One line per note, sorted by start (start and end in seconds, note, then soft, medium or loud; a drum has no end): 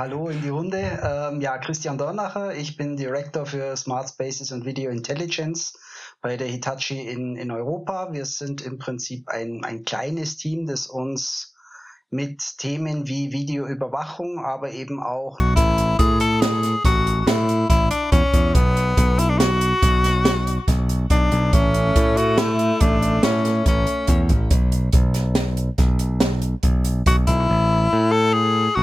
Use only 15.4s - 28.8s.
15.40 15.54 B1 medium
15.40 15.53 F#4 medium
15.56 15.94 A1 medium
15.56 15.96 E4 loud
15.56 kick medium
15.56 closed hi-hat medium
15.78 closed hi-hat medium
15.99 16.74 A2 medium
15.99 16.19 G#4 loud
15.99 kick loud
15.99 closed hi-hat medium
16.20 16.43 A4 loud
16.20 closed hi-hat medium
16.41 16.84 G#4 medium
16.41 snare loud
16.41 closed hi-hat medium
16.63 snare soft
16.63 closed hi-hat medium
16.85 17.22 A1 medium
16.85 17.21 F#4 medium
16.85 kick loud
16.85 snare soft
16.85 closed hi-hat medium
17.07 closed hi-hat medium
17.21 17.29 F#4 medium
17.27 17.64 A2 medium
17.27 17.69 E4 medium
17.27 snare loud
17.27 closed hi-hat medium
17.49 closed hi-hat medium
17.69 17.88 A1 medium
17.69 17.89 E4 medium
17.69 kick medium
17.69 closed hi-hat medium
17.91 18.11 D4 medium
17.91 closed hi-hat medium
18.12 18.21 E2 medium
18.12 18.56 C#4 medium
18.12 kick loud
18.12 closed hi-hat medium
18.34 18.52 E2 medium
18.34 kick medium
18.34 closed hi-hat medium
18.55 18.92 B1 medium
18.55 19.21 B3 medium
18.55 kick loud
18.55 closed hi-hat medium
18.77 closed hi-hat medium
18.97 19.72 B1 loud
18.97 kick medium
18.97 closed hi-hat medium
19.19 19.31 E4 medium
19.19 closed hi-hat medium
19.29 19.40 D4 medium
19.38 20.82 F#4 medium
19.38 snare medium
19.38 closed hi-hat medium
19.61 closed hi-hat medium
19.83 20.57 B1 medium
19.83 kick loud
19.83 closed hi-hat medium
20.04 snare soft
20.04 closed hi-hat medium
20.25 snare loud
20.25 closed hi-hat medium
20.47 closed hi-hat medium
20.68 21.05 B1 medium
20.68 kick medium
20.68 snare soft
20.68 closed hi-hat medium
20.89 closed hi-hat medium
21.10 21.29 B1 medium
21.10 21.55 D4 medium
21.10 kick medium
21.10 closed hi-hat medium
21.32 21.51 B1 medium
21.32 closed hi-hat medium
21.52 21.90 A1 medium
21.52 24.47 A3 loud
21.52 22.19 C#4 medium
21.52 kick loud
21.52 closed hi-hat medium
21.74 closed hi-hat medium
21.96 22.71 A2 medium
21.96 kick medium
21.96 closed hi-hat medium
22.17 22.41 F#4 medium
22.17 closed hi-hat medium
22.38 22.82 E4 medium
22.38 snare medium
22.38 closed hi-hat medium
22.59 closed hi-hat medium
22.81 23.18 A1 medium
22.81 23.23 D4 medium
22.81 kick loud
22.81 closed hi-hat medium
23.02 closed hi-hat medium
23.23 23.61 A2 medium
23.23 23.63 C#4 medium
23.23 snare loud
23.23 closed hi-hat medium
23.45 snare soft
23.45 closed hi-hat medium
23.66 23.85 A1 medium
23.66 24.26 C#4 medium
23.66 kick medium
23.66 closed hi-hat medium
23.87 closed hi-hat medium
24.07 24.31 E2 medium
24.07 kick loud
24.07 closed hi-hat medium
24.29 24.48 A1 medium
24.29 kick medium
24.29 closed hi-hat medium
24.51 24.88 B1 medium
24.51 kick loud
24.51 closed hi-hat medium
24.72 closed hi-hat medium
24.93 25.69 B1 medium
24.93 kick loud
24.93 closed hi-hat medium
25.14 snare soft
25.14 closed hi-hat medium
25.35 snare loud
25.35 closed hi-hat medium
25.57 closed hi-hat medium
25.78 26.54 B1 medium
25.78 kick medium
25.78 snare soft
25.78 closed hi-hat medium
25.99 closed hi-hat medium
26.20 snare loud
26.20 closed hi-hat medium
26.42 closed hi-hat medium
26.63 27.01 B1 medium
26.63 kick medium
26.63 closed hi-hat medium
26.85 closed hi-hat medium
27.06 27.25 B1 medium
27.06 27.17 F#4 medium
27.06 kick loud
27.06 closed hi-hat medium
27.27 27.46 B1 medium
27.27 28.13 E4 loud
27.27 kick medium
27.27 closed hi-hat medium
27.50 27.87 A1 medium
27.93 28.67 A2 medium
28.12 28.35 A4 medium
28.33 28.77 G#4 medium
28.75 28.82 A1 medium
28.75 28.82 F#4 medium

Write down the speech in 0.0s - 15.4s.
Hallo in die Runde. Ähm, ja, Christian Dornacher. Ich bin Director für Smart Spaces und Video Intelligence bei der Hitachi in, in Europa. Wir sind im Prinzip ein, ein kleines Team, das uns mit Themen wie Videoüberwachung, aber eben auch